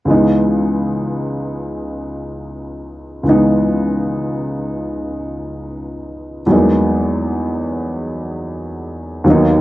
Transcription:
upright piano
0.05 C#2 E3 G#3
0.10 B3 D#4
3.23 C#2 E3 G#3
3.28 B3 D#4
6.46 E2 F#3 G3 A#3
6.50 B3 D#4
6.55 G#3
9.24 D#2 F#3 A#3
9.29 B3 D#4

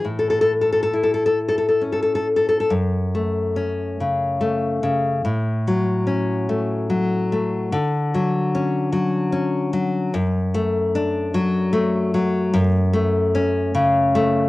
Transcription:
nylon-string guitar
0.05 A2
0.19 A4
0.30 A4
0.41 A4
0.61 A4
0.73 A4
0.83 A4
0.94 E4
1.04 A4
1.14 A4
1.26 A4
1.49 A4
1.58 A4
1.69 A4
1.81 C#4
1.93 A4
2.03 A4
2.15 A4
2.36 A4
2.49 A4
2.60 A4
2.70 F#2
3.15 A3
3.56 C#4
4.00 C#3
4.41 A3
4.83 C#3
5.25 A2
5.68 F#3
6.07 C#4
6.49 A3
6.90 F#3
7.32 A3
7.72 D3
8.15 F#3
8.55 C#4
8.93 F#3
9.32 C#4
9.73 F#3
10.14 F#2
10.54 A3
10.95 D4
11.34 F#3
11.73 A3
12.14 F#3
12.54 F#2
12.94 A3
13.35 C#4
13.75 C#3
14.15 A3

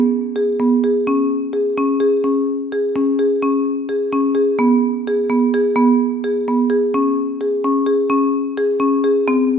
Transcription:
marimba
Already playing: B3
0.36 G#4
0.59 B3
0.84 G#4
1.07 C#4
1.53 G#4
1.77 C#4
2.00 G#4
2.24 C#4
2.72 G#4
2.96 C#4
3.19 G#4
3.42 C#4
3.89 G#4
4.13 C#4
4.35 G#4
4.59 B3
5.07 G#4
5.30 B3
5.54 G#4
5.76 B3
6.24 G#4
6.48 B3
6.70 G#4
6.94 C#4
7.41 G#4
7.64 C#4
7.86 G#4
8.10 C#4
8.57 G#4
8.80 C#4
9.04 G#4
9.28 C4

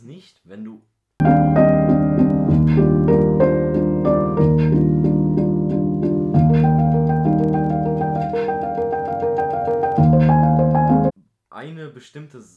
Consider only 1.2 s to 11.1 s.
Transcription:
felt piano
Already playing: D#2 G3 C4 D4 G5
1.25 G3 C4 D4 F5
1.56 G3 C4 D4 D#5
1.88 G3 C4 D4
2.17 G3 C4 D4
2.48 D#2
2.77 G3 D4 F4 G4
3.08 G3 D4 F4 A#4
3.40 G3 D4 F4 C5
3.74 G3 D4 F4
4.05 G3 D4 F4 D5
4.37 D#2 A#4
4.72 G3 D4 F4
5.04 G3 D4 F4
5.37 G3 D4 F4
5.71 G3 D4 F4
6.02 G3 D4 F4
6.34 D#2 F5
6.50 A#4
6.64 G5
6.78 F5
6.94 A#4
7.09 G5
7.25 G3 D#4 F5
7.40 A#4
7.54 G5
7.70 F5
7.85 A#4
8.01 G5
8.16 F5
8.33 A#4
8.48 G5
8.63 F5
8.77 A#4
8.92 G5
9.08 F5
9.22 A#4
9.38 G5
9.53 F5
9.67 A#4
9.83 G5
9.98 D#2 F5
10.13 C5
10.29 G#5
10.43 F5
10.59 C5
10.75 G#5
10.89 G#3 C4 F5
11.05 C5

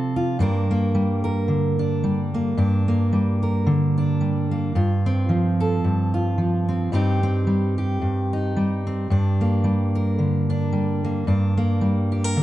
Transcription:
steel-string acoustic guitar
Already playing: C3 F3 C4 F4 A4
0.16 F4
0.39 G2 G3 A#3 D4 A#4
0.71 A#3
0.95 G3
1.24 A#4
1.48 D3
1.79 D4
2.04 G3
2.34 A#3
2.57 G2 D4
2.88 A#3
3.13 G3
3.43 A#4
3.66 D3
3.98 D4
4.21 G3
4.51 A#3
4.75 G2 F4
5.06 C4
5.29 F3
5.60 A4
5.84 G2
6.14 F4
6.38 F3
6.69 C4
6.92 G2 G3 C4 D#4 G4
7.23 C4
7.47 G3
7.78 G4
8.01 G2
8.33 D#4
8.56 G3
8.87 C4
9.10 G2 D4
9.41 A#3
9.64 G3
9.95 A#4
10.19 D3
10.50 D4
10.72 G3
11.04 A#3
11.27 G2 D4
11.57 A#3
11.81 G3
12.12 G4
12.24 A#4
12.36 D3

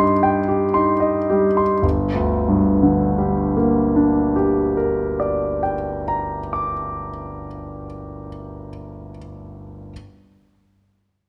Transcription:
grand piano
Already playing: G2 D#4 G4 D#5
0.00 C6
0.23 G5
0.48 G4
0.74 D#4 C6
1.00 D#5
1.30 G3 G4
1.57 C6
1.82 G1
2.14 D2
2.48 G2
2.83 D3
3.18 G3
3.57 A#3
3.96 D4
4.36 G4
4.77 A#4
5.20 D5
5.63 G5
6.08 A#5
6.53 D6

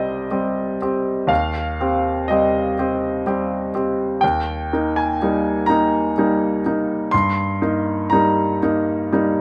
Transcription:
grand piano
Already playing: C2 G3 C4 G4 C5 D5 D#5
0.31 G3 C4 G4
0.82 C4 G4
1.27 D#2 F5
1.80 C4 G4
2.28 G3 C4 G4 D#5
2.79 C4 G4
3.26 G3 C4 G4
3.75 C4 G4
4.21 D#2 G5
4.73 A#3 D#4
4.96 G#5
5.22 G3 A#3 D#4
5.66 A#3 D#4 A#5
6.18 G3 A#3 D#4
6.66 A#3 D#4
7.11 G2 C6
7.62 A#3 D#4
8.10 G3 A#3 D#4 A#5
8.63 A#3 D#4
9.12 G3 A#3 D#4

